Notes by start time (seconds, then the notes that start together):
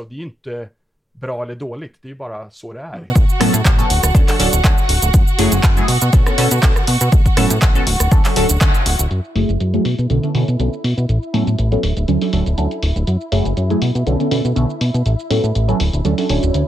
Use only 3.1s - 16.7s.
Already playing: F#4 F#5
3.16 A1, kick, closed hi-hat, shaker
3.29 shaker
3.40 A2 F#3 B3 C#4 A4, cross-stick, open hi-hat
3.54 A2, closed hi-hat, shaker
3.65 A1, kick, clap, closed hi-hat, shaker
3.78 F#3 B3 C#4 A4, closed hi-hat, shaker
3.90 D1, open hi-hat
4.03 D1, cross-stick, closed hi-hat, shaker
4.14 D2 F#3 C#4 D4 A4, kick, closed hi-hat, shaker
4.28 F#3 C#4 D4 A4, clap, open hi-hat, shaker
4.39 D1 F#3 C#4 D4 A4, open hi-hat
4.53 D1, closed hi-hat, shaker
4.64 D2 F#3 C#4 D4 A4, kick, clap, closed hi-hat, shaker
4.78 shaker
4.89 D1, open hi-hat
5.02 D1, closed hi-hat, shaker
5.14 F#2, kick, closed hi-hat, shaker
5.27 shaker
5.38 F#1 F#3 A3 E4 G#4, open hi-hat
5.52 F#1, closed hi-hat, shaker
5.63 F#2, kick, clap, closed hi-hat, shaker
5.77 F#3 A3 E4 G#4, closed hi-hat, shaker
5.88 B2, open hi-hat
6.02 B2, closed hi-hat, shaker
6.13 B1 D3 B3 C#4 A4, kick, closed hi-hat, shaker
6.26 D3 B3 C#4 A4, cross-stick, shaker
6.38 B2 D3 B3 C#4 A4, open hi-hat
6.51 B2, closed hi-hat, shaker
6.62 B1 D3 B3 C#4 A4, kick, clap, closed hi-hat, shaker
6.76 cross-stick, shaker
6.87 B2, open hi-hat
7.01 B2, closed hi-hat, shaker
7.12 A1, kick, closed hi-hat, shaker
7.26 kick, closed hi-hat, shaker
7.37 A2 F#3 B3 C#4 A4, cross-stick, open hi-hat
7.50 A2, closed hi-hat, shaker
7.62 A1, kick, clap, closed hi-hat, shaker
7.75 F#3 B3 C#4 A4, closed hi-hat, shaker
7.87 D1, open hi-hat
8.00 D1, cross-stick, closed hi-hat, shaker
8.11 D2 F#3 C#4 D4 A4, kick, closed hi-hat, shaker
8.25 F#3 C#4 D4 A4, clap, open hi-hat, shaker
8.36 D1 F#3 C#4 D4 A4, open hi-hat
8.49 D1, closed hi-hat, shaker
8.61 D2 F#3 C#4 D4 A4, kick, clap, closed hi-hat, shaker
8.74 closed hi-hat, shaker
8.86 D1, open hi-hat
8.99 D1, closed hi-hat, shaker
9.11 F#2 E4 E5, closed hi-hat, shaker
9.24 shaker
9.35 F#1 F#3 A3 E4 G#4, open hi-hat
9.49 F#1, closed hi-hat, shaker
9.60 F#2, closed hi-hat, shaker
9.74 F#3 A3 E4 G#4, closed hi-hat, shaker
9.85 B2, open hi-hat
9.98 B2, closed hi-hat, shaker
10.10 B1 D3 B3 C#4 A4, closed hi-hat, shaker
10.23 D3 B3 C#4 A4, closed hi-hat, shaker
10.34 B2 D3 B3 C#4 A4, open hi-hat
10.48 B2, closed hi-hat, shaker
10.59 B1 D3 B3 C#4 A4, closed hi-hat, shaker
10.73 shaker
10.84 B2, open hi-hat
10.97 B2, closed hi-hat, shaker
11.09 A1, closed hi-hat, shaker
11.23 shaker
11.33 A2 F#3 B3 C#4 A4, open hi-hat
11.47 A2, closed hi-hat, shaker
11.59 A1, closed hi-hat, shaker
11.72 F#3 B3 C#4 A4, closed hi-hat, shaker
11.83 D1, open hi-hat
11.97 D1, closed hi-hat, shaker
12.08 D2 F#3 C#4 D4 A4, closed hi-hat, shaker
12.21 F#3 C#4 D4 A4, open hi-hat, shaker
12.33 D1 F#3 C#4 D4 A4, open hi-hat
12.46 D1, closed hi-hat, shaker
12.57 D2 F#3 C#4 D4 A4, closed hi-hat, shaker
12.71 closed hi-hat, shaker
12.82 D1, open hi-hat
12.96 D1, closed hi-hat, shaker
13.07 F#2, closed hi-hat, shaker
13.21 shaker
13.32 F#1 F#3 A3 E4 G#4, open hi-hat
13.45 F#1, closed hi-hat, shaker
13.57 F#2, closed hi-hat, shaker
13.70 F#3 A3 E4 G#4, closed hi-hat, shaker
13.82 B2, open hi-hat
13.95 B2, closed hi-hat, shaker
14.06 B1 D3 B3 C#4 A4, closed hi-hat, shaker
14.20 D3 B3 C#4 A4, closed hi-hat, shaker
14.31 B2 D3 B3 C#4 A4, open hi-hat
14.45 B2, closed hi-hat, shaker
14.56 B1 D3 B3 C#4 A4, closed hi-hat, shaker
14.70 shaker
14.81 B2, open hi-hat
14.94 B2, closed hi-hat, shaker
15.06 A1, closed hi-hat, shaker
15.19 shaker
15.30 A2 F#3 B3 C#4 A4, open hi-hat
15.44 A2, closed hi-hat, shaker
15.55 A1, closed hi-hat, shaker
15.68 F#3 B3 C#4 A4, closed hi-hat, shaker
15.80 D1, open hi-hat
15.93 D1, closed hi-hat, shaker
16.04 D2 F#3 C#4 D4 A4, closed hi-hat, shaker
16.18 F#3 C#4 D4 A4, open hi-hat, shaker
16.29 D1 F#3 C#4 D4 C#5, open hi-hat
16.43 D1, closed hi-hat, shaker
16.54 D2, closed hi-hat, shaker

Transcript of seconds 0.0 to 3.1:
Det är ju inte bra eller dåligt, det är ju bara så det är mm.